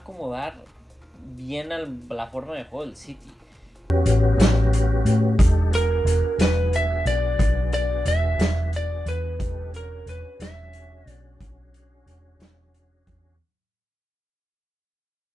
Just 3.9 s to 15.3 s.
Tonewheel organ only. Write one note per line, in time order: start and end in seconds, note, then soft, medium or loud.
3.90 5.36 B3 medium
3.90 5.36 C#4 medium
3.90 5.36 F#4 medium
3.90 5.36 G4 medium
5.38 5.70 D4 medium
5.38 5.72 D#4 medium
5.38 5.72 G4 medium
5.38 5.73 A4 medium
5.71 9.36 B3 medium
5.71 9.36 D4 medium
5.71 9.36 F#4 medium
5.71 9.36 G#4 medium
9.38 9.71 D4 medium
9.38 9.73 D#4 medium
9.38 9.73 G4 soft
9.38 9.73 A4 medium
9.72 13.36 C#4 medium
9.72 13.36 D4 medium
9.72 13.36 F#4 medium
9.72 13.36 G#4 medium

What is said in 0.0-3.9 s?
acomodar bien a la forma de juego del City.